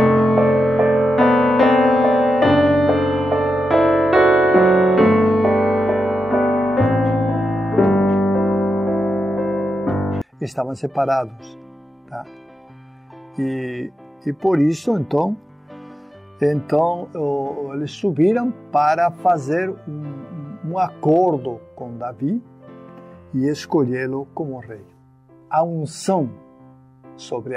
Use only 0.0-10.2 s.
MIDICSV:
0, 0, Header, 1, 2, 480
1, 0, Start_track
1, 0, Key_signature, 0, "major"
1, 0, Tempo, 840336
1, 1406, Time_signature, 3, 2, 24, 8
1, 2372, Tempo, 864553
1, 3332, Tempo, 914634
1, 3812, Tempo, 1018676
1, 5423, End_track
2, 0, Start_track
2, 0, Title_t, "Grand piano"
2, 0, Program_c, 0, 0
2, 0, Note_on_c, 0, 29, 72
2, 0, Note_on_c, 0, 57, 91
2, 77, Control_c, 0, 64, 127
2, 204, Note_off_c, 0, 29, 0
2, 210, Note_on_c, 0, 69, 54
2, 211, Note_on_c, 0, 72, 50
2, 215, Note_on_c, 0, 74, 56
2, 429, Note_off_c, 0, 69, 0
2, 429, Note_off_c, 0, 72, 0
2, 431, Note_off_c, 0, 74, 0
2, 451, Note_on_c, 0, 69, 50
2, 451, Note_on_c, 0, 72, 53
2, 452, Note_on_c, 0, 74, 50
2, 668, Note_off_c, 0, 69, 0
2, 668, Note_off_c, 0, 72, 0
2, 669, Note_off_c, 0, 74, 0
2, 674, Note_on_c, 0, 59, 88
2, 682, Note_off_c, 0, 57, 0
2, 688, Note_on_c, 0, 69, 48
2, 692, Note_on_c, 0, 72, 48
2, 692, Note_on_c, 0, 74, 54
2, 904, Note_off_c, 0, 69, 0
2, 906, Note_off_c, 0, 72, 0
2, 906, Note_off_c, 0, 74, 0
2, 910, Note_on_c, 0, 60, 93
2, 920, Note_off_c, 0, 59, 0
2, 926, Note_on_c, 0, 69, 48
2, 927, Note_on_c, 0, 72, 51
2, 930, Note_on_c, 0, 74, 52
2, 1142, Note_off_c, 0, 69, 0
2, 1142, Note_off_c, 0, 72, 0
2, 1143, Note_off_c, 0, 74, 0
2, 1162, Note_on_c, 0, 69, 46
2, 1167, Note_on_c, 0, 72, 46
2, 1168, Note_on_c, 0, 74, 47
2, 1381, Note_off_c, 0, 69, 0
2, 1382, Note_on_c, 0, 62, 94
2, 1383, Note_off_c, 0, 72, 0
2, 1384, Note_off_c, 0, 74, 0
2, 1396, Note_off_c, 0, 60, 0
2, 1397, Note_on_c, 0, 30, 60
2, 1416, Control_c, 0, 64, 0
2, 1493, Control_c, 0, 64, 127
2, 1638, Note_off_c, 0, 30, 0
2, 1644, Note_on_c, 0, 69, 47
2, 1648, Note_on_c, 0, 72, 51
2, 1652, Note_on_c, 0, 74, 55
2, 1869, Note_off_c, 0, 69, 0
2, 1871, Note_off_c, 0, 72, 0
2, 1873, Note_off_c, 0, 74, 0
2, 1891, Note_on_c, 0, 69, 50
2, 1892, Note_on_c, 0, 72, 46
2, 1895, Note_on_c, 0, 74, 57
2, 2110, Note_off_c, 0, 69, 0
2, 2111, Note_off_c, 0, 72, 0
2, 2112, Note_off_c, 0, 74, 0
2, 2116, Note_on_c, 0, 64, 88
2, 2123, Note_off_c, 0, 62, 0
2, 2132, Note_on_c, 0, 69, 49
2, 2132, Note_on_c, 0, 72, 52
2, 2135, Note_on_c, 0, 74, 54
2, 2348, Note_off_c, 0, 69, 0
2, 2348, Note_off_c, 0, 72, 0
2, 2349, Note_off_c, 0, 74, 0
2, 2358, Note_on_c, 0, 66, 91
2, 2363, Note_off_c, 0, 64, 0
2, 2373, Note_on_c, 0, 69, 50
2, 2374, Note_on_c, 0, 72, 50
2, 2374, Note_on_c, 0, 74, 55
2, 2584, Note_off_c, 0, 69, 0
2, 2584, Note_off_c, 0, 74, 0
2, 2585, Note_off_c, 0, 72, 0
2, 2588, Note_on_c, 0, 54, 76
2, 2599, Note_off_c, 0, 66, 0
2, 2600, Note_on_c, 0, 69, 43
2, 2605, Note_on_c, 0, 72, 45
2, 2605, Note_on_c, 0, 74, 50
2, 2818, Note_off_c, 0, 69, 0
2, 2820, Note_off_c, 0, 72, 0
2, 2821, Note_off_c, 0, 74, 0
2, 2829, Note_on_c, 0, 57, 89
2, 2834, Note_off_c, 0, 54, 0
2, 2842, Note_on_c, 0, 31, 62
2, 2852, Control_c, 0, 64, 0
2, 2958, Control_c, 0, 64, 127
2, 3078, Note_off_c, 0, 31, 0
2, 3086, Note_on_c, 0, 67, 45
2, 3088, Note_on_c, 0, 71, 44
2, 3091, Note_on_c, 0, 74, 52
2, 3311, Note_off_c, 0, 67, 0
2, 3312, Note_off_c, 0, 71, 0
2, 3313, Note_off_c, 0, 74, 0
2, 3334, Note_on_c, 0, 67, 42
2, 3335, Note_on_c, 0, 71, 42
2, 3337, Note_on_c, 0, 74, 47
2, 3549, Note_off_c, 0, 67, 0
2, 3549, Note_off_c, 0, 71, 0
2, 3550, Note_off_c, 0, 74, 0
2, 3554, Note_on_c, 0, 59, 63
2, 3562, Note_off_c, 0, 57, 0
2, 3567, Note_on_c, 0, 67, 45
2, 3570, Note_on_c, 0, 71, 42
2, 3571, Note_on_c, 0, 74, 44
2, 3790, Note_off_c, 0, 67, 0
2, 3791, Note_off_c, 0, 71, 0
2, 3792, Note_off_c, 0, 74, 0
2, 3798, Note_on_c, 0, 60, 71
2, 3805, Note_off_c, 0, 59, 0
2, 3812, Note_on_c, 0, 33, 55
2, 3820, Control_c, 0, 64, 0
2, 3917, Control_c, 0, 64, 127
2, 4036, Note_off_c, 0, 33, 0
2, 4044, Note_on_c, 0, 64, 38
2, 4047, Note_on_c, 0, 72, 41
2, 4241, Note_off_c, 0, 60, 0
2, 4247, Note_on_c, 0, 57, 48
2, 4269, Note_off_c, 0, 64, 0
2, 4270, Note_off_c, 0, 72, 0
2, 4276, Note_on_c, 0, 55, 68
2, 4287, Note_off_c, 0, 57, 0
2, 4291, Note_on_c, 0, 31, 53
2, 4298, Control_c, 0, 64, 0
2, 4407, Control_c, 0, 64, 127
2, 4531, Note_off_c, 0, 31, 0
2, 4540, Note_on_c, 0, 64, 41
2, 4542, Note_on_c, 0, 72, 45
2, 4767, Note_off_c, 0, 64, 0
2, 4768, Note_off_c, 0, 72, 0
2, 4788, Note_on_c, 0, 64, 42
2, 4788, Note_on_c, 0, 72, 40
2, 5008, Note_off_c, 0, 64, 0
2, 5008, Note_off_c, 0, 72, 0
2, 5024, Note_on_c, 0, 64, 41
2, 5027, Note_on_c, 0, 72, 44
2, 5239, Note_off_c, 0, 64, 0
2, 5240, Note_off_c, 0, 72, 0
2, 5260, Note_on_c, 0, 31, 55
2, 5265, Control_c, 0, 64, 0
2, 5368, Control_c, 0, 64, 127
2, 5423, Note_off_c, 0, 31, 0
2, 5423, Note_off_c, 0, 55, 0
2, 5423, End_track
0, 0, End_of_file